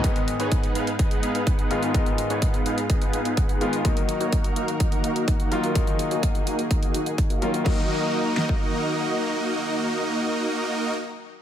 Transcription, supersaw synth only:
\new Staff \with { instrumentName = "Supersaw synth" } { \time 4/4 \key ees \minor \tempo 4 = 126 <ces' ees' aes' ces''>16 r8 <ces' ees' aes' ces'' des''>16 <ces' ees' ces'' ges''>8 <ces' ees' aes' ces'' f''>16 r16 <ces' ees' aes' ces'' ees''>16 <ces' ees' aes' ces'' ges''>16 <ces' ees' aes' ces'' f''>16 <ces' ees' aes' ces'' f''>16 r8 <ces' ees' aes' ces'' f''>8 | <ces' ees' aes' ces'' ees''>16 r8 <ces' ees' aes' ces'' des''>16 <ces' ees' aes' ces''>8 <ces' ees' aes' ces'' f''>16 r16 <ces' ees' aes' ces'' ees''>16 <ces' ees' aes' ces'' ges''>16 <ces' ees' aes' ces'' f''>16 <ces' ees' aes' ces'' f''>16 <ces' ees' aes' ces'' ges''>8 <ces' ees' aes' ces'' f''>8 | <bes ees' ges' bes' ees''>16 r8 <bes ees' ges' bes' des''>16 <bes bes'>8 <bes ees' ges' bes' f''>16 r16 <bes ees' ges' bes' ees''>16 <bes ees' ges' bes' ges''>16 <bes ees' ges' bes' f''>16 <bes ees' ges' bes' f''>16 <bes ees' ges' bes' ges''>8 <bes ees' ges' bes' f''>8 | <bes ees' bes'>16 r8 <bes ees' ges' bes' des''>16 r8 <bes ees' ges' bes' f''>16 r16 <bes ees' ges' bes'>16 <bes ees' ges' bes' ges''>16 <bes ees' ges' bes' ges''>16 r8 <bes ees' ges' bes' f''>16 <bes ees' ges' bes' des''>16 <bes ees' ges' bes' f''>16 |
<bes ees' ges' bes' ees''>1~ | <bes ees' ges' bes' ees''>1 | }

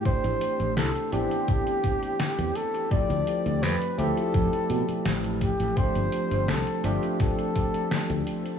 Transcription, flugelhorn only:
\new Staff \with { instrumentName = "Flugelhorn" } { \time 4/4 \key a \minor \tempo 4 = 84 c''4 a'8 g'2 a'8 | d''4 b'8 a'4. r8 g'8 | c''4 a'8 g'8 a'4. r8 | }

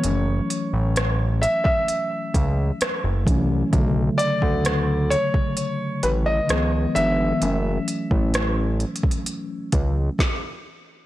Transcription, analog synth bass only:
\new Staff \with { instrumentName = "Analog synth bass" } { \clef bass \time 4/4 \key fis \phrygian \tempo 4 = 65 fis,,8 r16 a,,4 r8. cis,8 r16 fis,,16 c,8 | b,,8 r16 d,4 r8. a,,8 cis,8 g,,8 | fis,,8 r16 a,,4 r8. cis,8 r4 | }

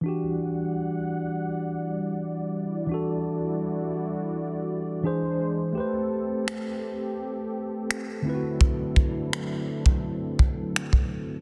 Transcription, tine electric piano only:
\new Staff \with { instrumentName = "Tine electric piano" } { \time 4/4 \key e \minor \tempo 4 = 84 <e d' fis' g'>1 | <e d' fis' a'>2. <e d' gis' c''>4 | <a g' b' c''>2.~ <a g' b' c''>8 <d a c' e' f' fis' b'>8~ | <d a c' e' f' fis' b'>2.~ <d a c' e' f' fis' b'>8 r8 | }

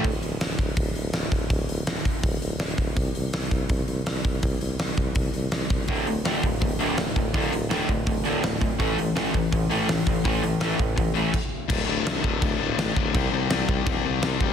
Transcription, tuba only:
\new Staff \with { instrumentName = "Tuba" } { \clef bass \time 4/4 \key a \mixolydian \tempo 4 = 165 d,,8 d,,8 d,,8 d,,8 d,,8 d,,8 d,,8 d,,8 | d,,8 d,,8 d,,8 r8 d,,8 d,,8 d,,8 d,,8 | c,8 c,8 c,8 c,8 c,8 c,8 c,8 c,8 | c,8 c,8 c,8 c,8 c,8 c,8 c,8 c,8 |
d,,8 d,,8 d,,8 d,,8 d,,8 d,,8 d,,8 d,,8 | d,,8 d,,8 d,,8 d,,8 d,,8 d,,8 d,,8 r8 | a,,8 a,,8 a,,8 a,,8 a,,8 a,,8 a,,8 a,,8 | a,,8 a,,8 a,,8 a,,8 a,,8 a,,8 r4 |
\key c \lydian d,,8 d,,8 c,8 d,,8 d,,8 d,,8 a,,8 d,,8 | c,8 c,8 c,8 c,8 e,,8 c,8 c,8 fis,,8 | }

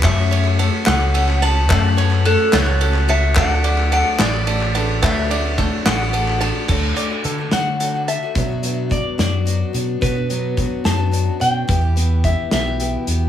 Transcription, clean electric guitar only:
\new Staff \with { instrumentName = "Clean electric guitar" } { \time 6/8 \key b \minor \tempo 4. = 72 e''4 r8 fis''4 a''8 | a''4 a'8 cis''4 e''8 | fis''4 fis''8 d''4. | e''4 r8 fis''4 r8 |
r4. fis''4 e''8~ | e''4 d''8 d''4 r8 | b'4. a''4 g''8~ | g''4 e''8 e''4 r8 | }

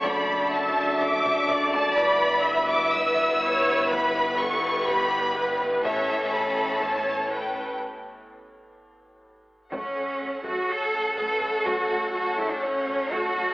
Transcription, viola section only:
\new Staff \with { instrumentName = "Viola section" } { \time 4/4 \key fis \phrygian \tempo 4 = 124 << { d''4 e''2 d''4~ | d''4 e''2 cis''4 | b'4 a'4 g'4 b'4 | cis''4 a'4 cis''4 b'4 |
r1 | a'1~ | a'1 | } \\ { r1 | r1 | r1 | r1 |
r1 | a8 a8 a8 a8 r8 a8 a8 a8 | a8 a8 a8 a8 r8 a8 a8 a8 | } >> }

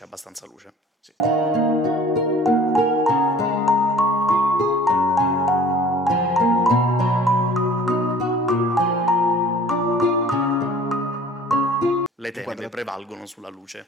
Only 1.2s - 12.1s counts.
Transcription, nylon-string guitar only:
\new Staff \with { instrumentName = "Nylon-string guitar" } { \time 3/4 \key des \mixolydian \tempo 4 = 100 ees8 bes8 ges'8 bes'8 bes8 bes'8 | des8 aes4. f'8 aes'8 | ges,8 des4. f8 bes8 | b,8 fis4. dis'8 fis'8 |
bes,8 f4. d'8 f'8 | des8 aes4. des'8 f'8 | }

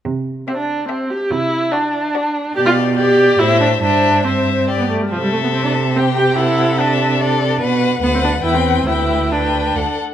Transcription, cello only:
\new Staff \with { instrumentName = "Cello" } { \clef bass \time 3/4 \key c \major \tempo 4 = 143 c4 r2 | c4 r2 | b,2 a,4 | g,2~ g,8 r8 |
c2.~ | c2. | \key g \major b,4 d,4 e,4 | d,2 d,8 r8 | }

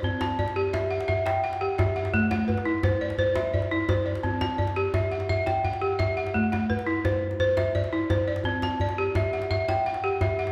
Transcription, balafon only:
\new Staff \with { instrumentName = "Balafon" } { \time 12/8 \key c \lydian \tempo 4. = 114 << { <c'' d''>8 a''8 d''4 e''8 fis''4 g''8 fis''4 e''8 fis''8~ | fis''8 fis''8 b'4 c''8 d''4 e''8 d''4 c''8 d''8~ | d''8 a''8 d''4 e''8 fis''4 g''8 fis''4 e''8 fis''8~ | fis''8 fis''8 b'4 c''4. e''8 d''4 c''8 d''8~ |
d''8 a''8 d''4 e''8 fis''4 g''8 fis''4 e''8 fis''8 | } \\ { c'4 r8 g'4 r8 e''4 r8 g'4 r8 | a4 r8 e'4 r8 c''4 r8 e'4 r8 | c'4 r8 g'4 r8 e''4 r8 g'4 r8 | a4 r8 e'4 r8 c''4 r8 e'4 r8 |
c'4 r8 g'4 r8 e''4 r8 g'4 r8 | } >> }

